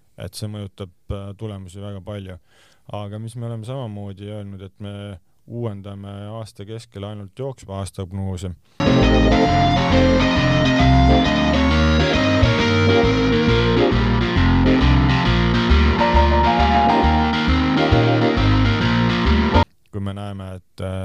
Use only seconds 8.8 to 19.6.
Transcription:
Already playing: lead electric guitar C#5
8.86 upright bass C2, overdriven electric guitar F2 C3, tonewheel organ A3 C4 D#4 G4
9.01 upright bass A1, overdriven electric guitar F2 C3, lead electric guitar D#5
9.30 overdriven electric guitar F2 C3, tonewheel organ A3 C4 D#4 A4, lead electric guitar F5
9.46 upright bass F1, overdriven electric guitar F2 D3
9.76 overdriven electric guitar F2 C3, lead electric guitar C#5
9.90 upright bass F1, overdriven electric guitar F2 C3, tonewheel organ A3 C4 D#4 G4, lead electric guitar C5
10.20 overdriven electric guitar F2 C3, lead electric guitar D#5
10.35 upright bass F1, overdriven electric guitar F2 D3
10.64 overdriven electric guitar F2 C3, lead electric guitar D#5
10.79 upright bass C2, overdriven electric guitar F2 C3, lead electric guitar F5
11.08 overdriven electric guitar F2 C3, tonewheel organ A3 C4 D#4 G4
11.25 upright bass D2, overdriven electric guitar F2 D3, lead electric guitar D#5
11.54 overdriven electric guitar F2 C3, lead electric guitar C#5
11.69 upright bass D#2, overdriven electric guitar D#3 A#3
11.98 overdriven electric guitar D#3 A#3, tonewheel organ A#3 C#4 F4 G4
12.13 upright bass G2, overdriven electric guitar D#3 C4, lead electric guitar D#5
12.42 upright bass A#2, overdriven electric guitar D#3 A#3, lead electric guitar C#5
12.58 upright bass G2, overdriven electric guitar D#3 A#3, lead electric guitar A#4
12.87 overdriven electric guitar D#3 A#3, tonewheel organ A#3 C#4 F4 G4
13.03 upright bass A1, overdriven electric guitar D#3 C4
13.32 overdriven electric guitar D#3 A#3
13.47 upright bass A#1, overdriven electric guitar A#2 F3
13.76 overdriven electric guitar A#2 F3, tonewheel organ C4 D4 F4 G#4
13.91 upright bass A#1, overdriven electric guitar A#2 G3
14.21 overdriven electric guitar A#2 F3
14.36 upright bass F1, overdriven electric guitar F2 C3
14.64 overdriven electric guitar F2 C3, tonewheel organ C4 D#4 G4 A4
14.80 upright bass C2, overdriven electric guitar F2 D3
15.09 overdriven electric guitar F2 C3
15.25 upright bass A#1, overdriven electric guitar A#2 F3
15.54 overdriven electric guitar A#2 F3
15.69 upright bass D2, overdriven electric guitar A#2 G3
15.96 upright bass F2, overdriven electric guitar A#2 F3, upright piano A5
16.00 upright piano D5 A#5
16.13 upright bass D2, overdriven electric guitar A#2 F3, upright piano D5 A#5
16.31 upright piano D5 A#5
16.43 overdriven electric guitar A#2 F3, upright piano F5 G#5
16.58 upright bass D2, overdriven electric guitar A#2 G3, upright piano F5 G#5
16.74 upright piano F5 G#5
16.87 overdriven electric guitar A#2 F3, tonewheel organ A#3 C#4 D#4 F4 G4, upright piano G5 A#5
17.03 upright bass D#2, overdriven electric guitar D#3 A#3
17.33 overdriven electric guitar D#3 A#3
17.47 upright bass D#2, overdriven electric guitar D#3 C4
17.75 overdriven electric guitar D#3 A#3, tonewheel organ A#3 C#4 D#4 F4 G4
17.92 upright bass A#2, overdriven electric guitar D#3 A#3
18.21 overdriven electric guitar D#3 A#3
18.37 upright bass G#1, overdriven electric guitar D#3 C4
18.64 overdriven electric guitar D#3 A#3
18.80 upright bass A#1, overdriven electric guitar A#2 F3
19.09 overdriven electric guitar A#2 F3
19.25 upright bass D2, overdriven electric guitar A#2 G3
19.52 upright bass F2, overdriven electric guitar A#2 F3, tonewheel organ A#3 C4 D4 F4 G#4, upright piano D5 A5
19.56 upright piano A#5

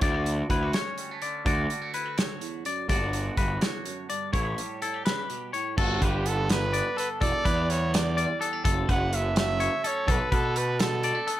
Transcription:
0.01 picked electric bass D2, clean electric guitar D2 E4 D5, kick, closed hi-hat
0.14 clean electric guitar F#4
0.26 clean electric guitar A3, closed hi-hat
0.49 picked electric bass D2, clean electric guitar E4 B4, kick, closed hi-hat
0.63 clean electric guitar F#4
0.73 clean electric guitar C#4 C#5, snare, closed hi-hat
0.98 clean electric guitar G3, closed hi-hat
1.11 clean electric guitar A3
1.22 clean electric guitar D3 D5, closed hi-hat
1.46 picked electric bass D2, clean electric guitar D2 F#4 D5, kick, closed hi-hat
1.70 clean electric guitar G3, closed hi-hat
1.82 clean electric guitar A3
1.94 clean electric guitar E4 B4, closed hi-hat
2.06 clean electric guitar F#4
2.18 clean electric guitar D2 C#5, snare, closed hi-hat
2.41 clean electric guitar E2, closed hi-hat
2.65 clean electric guitar F#2 D5, closed hi-hat
2.89 picked electric bass G1, clean electric guitar G2 D3 B3 D4 F#4 D5, kick, closed hi-hat
3.13 clean electric guitar B3, closed hi-hat
3.37 picked electric bass G1, clean electric guitar F#4 B4, kick, closed hi-hat
3.61 clean electric guitar E2 C#5, snare, closed hi-hat
3.85 clean electric guitar F#2, closed hi-hat
4.10 clean electric guitar G2 D5, closed hi-hat
4.33 picked electric bass A1, clean electric guitar A2 E4 C#5, kick, closed hi-hat
4.45 clean electric guitar G4
4.58 clean electric guitar G3, closed hi-hat
4.82 clean electric guitar E4 A4, closed hi-hat
4.94 clean electric guitar G4
5.05 clean electric guitar C#3 B4, snare, closed hi-hat
5.29 clean electric guitar B2, closed hi-hat
5.53 clean electric guitar A2 C#5, closed hi-hat
5.77 picked electric bass G1, clean electric guitar G2 A4, trumpet F#4, kick, crash
6.02 picked electric bass G1, clean electric guitar D3 B4, trumpet G4, kick, closed hi-hat
6.26 clean electric guitar B3, trumpet A4, closed hi-hat
6.49 clean electric guitar D3, trumpet B4, snare, closed hi-hat
6.73 clean electric guitar B3 D5, closed hi-hat
6.97 clean electric guitar D4 A4, trumpet B4, closed hi-hat
7.20 picked electric bass E1, clean electric guitar E2 A4, trumpet D5, kick, closed hi-hat
7.44 picked electric bass E2, clean electric guitar E3 B4, kick, closed hi-hat
7.69 clean electric guitar G3, trumpet C#5, closed hi-hat
7.92 clean electric guitar E3, trumpet D5, snare, closed hi-hat
8.16 clean electric guitar G3 D5, closed hi-hat
8.39 clean electric guitar B3 A4, closed hi-hat
8.53 clean electric guitar D4
8.64 picked electric bass F#1, clean electric guitar F#2 A4, kick, closed hi-hat
8.88 picked electric bass F#1, clean electric guitar F#3 B4, trumpet F#5, kick, closed hi-hat
9.12 clean electric guitar A3, trumpet E5, closed hi-hat
9.36 clean electric guitar F#3, trumpet E5, snare, closed hi-hat
9.60 clean electric guitar A3 C#5, closed hi-hat
9.84 clean electric guitar C#4 A4, trumpet C#5, closed hi-hat
10.06 picked electric bass B1, clean electric guitar B2 A4, kick, closed hi-hat
10.10 trumpet B4
10.31 picked electric bass B2, clean electric guitar D3 B4, trumpet A4, kick, closed hi-hat
10.55 clean electric guitar A3, trumpet B4, closed hi-hat
10.79 clean electric guitar D3, trumpet A4, snare, closed hi-hat
11.03 clean electric guitar G3 D5, closed hi-hat
11.15 clean electric guitar A3
11.27 clean electric guitar B3 A4, closed hi-hat

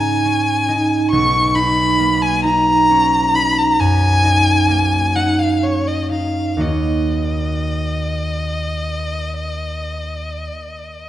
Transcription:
Already playing: harp G#2 C#4 D#4, violin G#5
0.25 harp C#4
0.68 harp D#4
1.11 harp B1, violin C#6
1.55 harp D#4, violin B5
1.99 harp A#3
2.22 violin G#5
2.44 harp D#4, violin A#5
2.90 harp C#4
3.34 harp D#4, violin B5
3.58 violin A#5
3.79 harp F#2, violin G#5
4.23 harp D#4
4.68 harp A#3
5.15 harp D#4, violin F#5
5.39 violin F5
5.63 harp C#4, violin C#5
5.87 violin D#5
6.11 harp D#4, violin F5
6.57 harp D#2 A#3 D#4 F#4 C#5
6.61 violin D#5

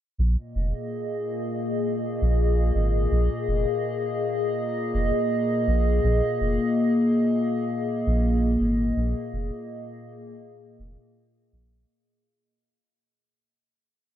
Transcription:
0.18 sub bass A#1, ambient pad A#2
0.37 ambient pad A#3 D#5
0.55 sub bass F1, ambient pad G#4
2.21 sub bass A#1
2.75 sub bass G#1
3.11 sub bass A#1
3.48 sub bass F1
4.94 sub bass F1
5.67 sub bass A#1
6.04 sub bass A#1
6.40 sub bass F1
8.07 sub bass A#1
8.60 sub bass G#1
8.96 sub bass A#1
9.33 sub bass F1
10.79 sub bass F1
11.52 sub bass A#1

